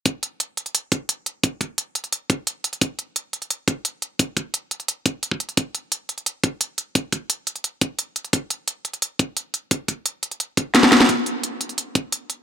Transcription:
\new DrumStaff \with { instrumentName = "Drums" } \drummode { \time 4/4 \tempo 4 = 174 <hh bd>8 hh8 hh8 hh16 hh16 hh8 <hh bd>8 hh8 hh8 | <hh bd>8 <hh bd>8 hh8 hh16 hh16 hh8 <hh bd>8 hh8 hh16 hh16 | <hh bd>8 hh8 hh8 hh16 hh16 hh8 <hh bd>8 hh8 hh8 | <hh bd>8 <hh bd>8 hh8 hh16 hh16 hh8 <hh bd>8 hh16 bd16 hh16 hh16 |
<hh bd>8 hh8 hh8 hh16 hh16 hh8 <hh bd>8 hh8 hh8 | <hh bd>8 <hh bd>8 hh8 hh16 hh16 hh8 <hh bd>8 hh8 hh16 hh16 | <hh bd>8 hh8 hh8 hh16 hh16 hh8 <hh bd>8 hh8 hh8 | <hh bd>8 <hh bd>8 hh8 hh16 hh16 hh8 <hh bd>8 <hh sn>16 <hh bd sn>16 <hh sn>16 <hh sn>16 |
<hh bd>8 hh8 hh8 hh16 hh16 hh8 <hh bd>8 hh8 hh8 | }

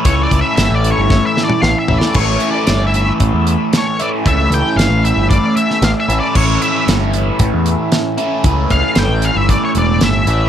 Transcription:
<<
  \new Staff \with { instrumentName = "Lead electric guitar" } { \time 4/4 \key a \major \tempo 4 = 114 \tuplet 3/2 { cis''8 d''8 e''8 e''8 d''8 cis''8~ cis''8 e''8 d''8 f''8 e''8 d''8 } | \tuplet 3/2 { cis''4 d''8~ d''8 e''8. r16 } r4 cis''8 d''8 | e''8 g''8 f''8 e''8 d''8 e''8 \tuplet 3/2 { f''8 e''8 d''8 } | cis''8 e''8 r2. |
r8 f''8 g''8 f''16 e''16 d''16 cis''16 d''8 e''4 | }
  \new Staff \with { instrumentName = "Overdriven electric guitar" } { \time 4/4 \key a \major <a, e a cis' e'>2.~ <a, e a cis' e'>8 <a, e a cis' e'>8 | <a, e a cis' e'>2.~ <a, e a cis' e'>8 <a, e a cis' e'>8 | <a, e a cis' e'>2.~ <a, e a cis' e'>8 <a, e a cis' e'>8 | <a, e a cis' e'>2.~ <a, e a cis' e'>8 <a, e a cis' e'>8 |
<a, e a cis' e'>2.~ <a, e a cis' e'>8 <a, e a cis' e'>8 | }
  \new Staff \with { instrumentName = "Picked electric bass" } { \clef bass \time 4/4 \key a \major cis,8 cis,16 r16 g,,16 a,,8 g,,8 r8. a,,16 r16 a,,16 r16 | a,,8 r8 g,,4 a,,16 e,8 r4 r16 | cis,8 cis,16 r16 g,,16 a,,8 g,,8 r8. a,,16 r16 a,,16 r16 | a,,8 r8 g,,4 a,,16 e,8 r4 r16 |
cis,8 cis,16 r16 g,,16 a,,8 g,,8 r16 e,,8 g,,8 a,,8 | }
  \new DrumStaff \with { instrumentName = "Drums" } \drummode { \time 4/4 <hh bd>8 <hh bd>8 <hh sn>8 hh8 <bd sn>8 sn16 toml16 sn8 tomfh16 sn16 | <cymc bd>8 hh8 <hh sn>8 hh8 <hh bd>8 hh8 <hh sn>8 hh8 | <hh bd>8 hh8 <hh sn>8 hh8 <hh bd>8 hh16 sn16 <hh sn>8 hh8 | <cymc bd>8 hh8 <hh sn>8 hh8 <hh bd>8 hh8 <hh sn>8 hh8 |
<hh bd>8 <hh bd>8 <hh sn>8 hh8 <hh bd>8 hh8 <hh sn>8 hh8 | }
>>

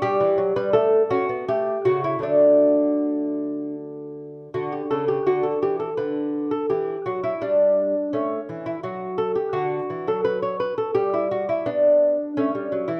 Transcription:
<<
  \new Staff \with { instrumentName = "Lute" } { \time 3/4 \key d \major \tempo 4 = 84 g'8. b'16 a'8 fis'8 g'8 fis'16 e'16 | d'2 r4 | fis'16 g'16 a'16 g'16 fis'16 a'16 g'16 a'16 b'8. a'16 | g'8 fis'16 e'16 d'4 cis'8. e'16 |
fis'8 a'16 g'16 fis'8. a'16 b'16 cis''16 b'16 a'16 | g'16 e'16 fis'16 e'16 d'4 cis'8. e'16 | }
  \new Staff \with { instrumentName = "Lute" } { \clef bass \time 3/4 \key d \major g16 e16 fis16 g16 a8 cis'16 b16 a8 cis8 | <d fis a>2. | d8 cis8 d8 e8 d4 | e8 fis8 g4 a8 e8 |
fis4 d8 e16 fis4~ fis16 | g4 b4 a16 g16 fis16 e16 | }
>>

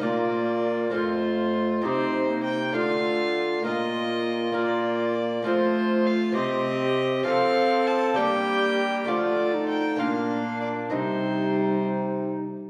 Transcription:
<<
  \new Staff \with { instrumentName = "Violin" } { \time 6/8 \key c \dorian \tempo 4. = 66 d''4. c''4. | c''4 g''8 f''4. | ees''4. d''4. | c''4 f''8 ees''4. |
f''4 a''8 g''4. | d''4 g''8 f''4 d''8 | c''4. r4. | }
  \new Staff \with { instrumentName = "Recorder" } { \time 6/8 \key c \dorian f'4. f'4. | ees'4. f'4. | f'4. f'4. | f'4. g'4. |
a'4. g'4. | f'8. ees'8. d'4. | ees'2~ ees'8 r8 | }
  \new Staff \with { instrumentName = "Lute" } { \time 6/8 \key c \dorian <bes f' d''>4. <c' f' a'>4. | <c' ees' g'>4. <a d' f'>4. | <bes f' bes'>4. <bes f' bes'>4. | <c' f' a'>4. <c' g' c''>4. |
<c' f' a'>4. <bes d' g'>4. | <a f' d''>4. <bes d' f'>4. | <c' ees'>2. | }
  \new Staff \with { instrumentName = "Lute" } { \clef bass \time 6/8 \key c \dorian bes,4. f,4. | c4. d4. | bes,2. | f4. c4. |
f4. g4. | f4. bes,4. | c2~ c8 r8 | }
  \new Staff \with { instrumentName = "Viola" } { \time 6/8 \key c \dorian bes4. a4. | c'8. bes8. a4. | bes4. bes4. | a4. c'4. |
c'4. bes4. | a4. bes4. | g2~ g8. r16 | }
  \new Staff \with { instrumentName = "Bassoon" } { \clef bass \time 6/8 \key c \dorian bes,4. f,4. | c4. d4. | bes,2. | f4. c4. |
f4. g4. | d4. bes,4. | c2~ c8 r8 | }
>>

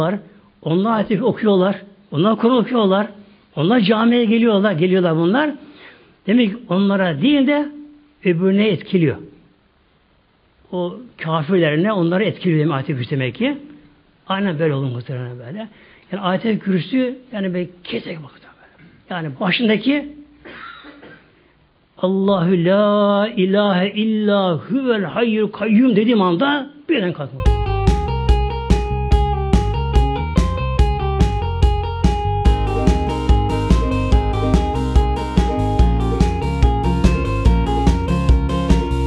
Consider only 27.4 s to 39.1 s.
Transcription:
<<
  \new Staff \with { instrumentName = "Clean electric guitar" } { \time 4/4 \key aes \major \tempo 4 = 144 aes'8 g'8 aes'8 bes'8 aes'8 bes'8 aes'4 | aes'8 g'8 aes'8 bes'8 aes'8 bes'8 c''8 c''8 | aes'8 g'8 aes'8 bes'8 aes'8 bes'8 aes'4 | aes'8 g'8 aes'8 bes'8 aes'8 bes'8 c''8 c''8 |
aes'8 g'8 aes'8 bes'8 aes'8 bes'8 aes'4 | aes'8 g'8 aes'8 bes'8 aes'8 bes'8 c''8 c''8 | bes'8 aes'8 bes'8 c''8 bes'8 c''8 bes'4 | }
  \new Staff \with { instrumentName = "Steel-string acoustic guitar" } { \time 4/4 \key aes \major r1 | r1 | r1 | <aes c' ees' bes'>8. <c' ees' bes'>8. <aes c' ees' bes'>4 <aes c' ees' bes'>8 <aes c' ees' bes'>16 <c' ees' bes'>8. |
<aes c' ees' bes'>8. <c' ees' bes'>8. <aes c' ees' bes'>4 <aes c' ees' bes'>8 <aes c' ees' bes'>16 <c' ees' bes'>8. | <bes, f des' f' bes'>8. <des' f' bes'>8. <f des' f' bes'>4 <f des' f' bes'>8 <f des' f' bes'>16 <des' f' bes'>8. | <bes, f des' f' bes'>8. <des' f' bes'>8. <f des' f' bes'>4 <f des' f' bes'>8 <f des' f' bes'>16 <des' f' bes'>8. | }
  \new Staff \with { instrumentName = "Fingered electric bass" } { \clef bass \time 4/4 \key aes \major aes,,8 aes,,8 ees,8 c,2 c,8 | des,4 aes,,8 des,8 des8 ees,8 f,8 c,8 | des,8 des,8 aes,,8 f,,2 g,,8 | aes,,4 ees,8 c,8 aes,8 aes,,8 bes,,8 g,,8 |
aes,,8 aes,,8 r8 c,2 aes,,8 | bes,,4 f,8 des,8 bes,8 c,8 des,8 aes,,8 | bes,,8 bes,,8 f,8 des,2 c,8 | }
  \new DrumStaff \with { instrumentName = "Drums" } \drummode { \time 4/4 <hh bd>4 <hh bd sn>4 <hh bd>4 <hh bd sn>4 | <hh bd>4 <hh bd sn>4 <hh bd>4 <hh bd sn>4 | <hh bd>4 <hh bd sn>4 <hh bd>4 <hh bd sn>4 | <hh bd>8 hho8 <hh bd sn>8 hho8 <hh bd>8 hho8 <hh bd sn>8 hho8 |
<hh bd>8 hho8 <hh bd sn>8 hho8 <hh bd>8 hho8 <hh bd sn>8 hho8 | <hh bd>8 hho8 <hh bd sn>8 hho8 <hh bd>8 hho8 <hh bd sn>8 hho8 | <hh bd>8 hho8 <hh bd sn>8 hho8 <hh bd>8 hho8 <hh bd sn>8 hho8 | }
>>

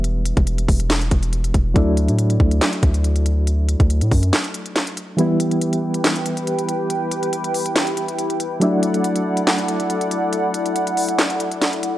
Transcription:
<<
  \new Staff \with { instrumentName = "Analog synth pad" } { \time 4/4 \key d \mixolydian \tempo 4 = 140 << { r1 | r1 | r1 | <g' b' g''>1~ |
<g' b' g''>1 | <a' d'' fis''>1~ | <a' d'' fis''>1 | } \\ { r1 | r1 | r1 | e'1~ |
e'1~ | e'1~ | e'1 | } >> }
  \new Staff \with { instrumentName = "Synth keys" } { \time 4/4 \key d \mixolydian <e g b e'>1 | <fis a d' e'>1~ | <fis a d' e'>1 | <e g b e'>1~ |
<e g b e'>1 | <fis a d' e'>1~ | <fis a d' e'>1 | }
  \new Staff \with { instrumentName = "808-style bass" } { \clef bass \time 4/4 \key d \mixolydian e,,8. e,,8. e,,4 e,,4 e,,8 | d,8. a,8. d,8 r8 d,4.~ | d,8. d,8 a,16 fis,8 r2 | r1 |
r1 | r1 | r1 | }
  \new DrumStaff \with { instrumentName = "Drums" } \drummode { \time 4/4 hh8 hh16 <hh bd>16 hh16 hh16 <hho bd>16 hh16 <hc hh sn>16 hh16 <hh bd>16 hh16 hh16 hh16 <hh bd>8 | <hh bd>8 hh16 hh16 hh16 hh16 bd16 hh16 <hc hh sn>16 hh16 <hh bd>16 hh16 hh16 hh16 hh8 | hh8 hh16 <hh bd>16 hh16 hh16 <hho bd>16 hh16 <hc hh sn>16 hh16 hh16 hh16 <hc hh sn>16 hh16 hh8 | hh8 hh16 hh16 hh16 hh8 hh16 <hc hh sn>16 hh16 hh16 hh16 hh16 hh16 hh8 |
hh8 hh16 hh16 hh16 hh16 hho16 hh16 <hc hh sn>16 hh16 hh16 hh16 hh16 hh16 hh8 | hh8 hh16 hh16 hh16 hh8 hh16 <hc hh sn>16 hh16 hh16 hh16 hh16 hh16 hh8 | hh8 hh16 hh16 hh16 hh16 hho16 hh16 <hc hh sn>16 hh16 hh16 hh16 <hc hh sn>16 hh16 hh8 | }
>>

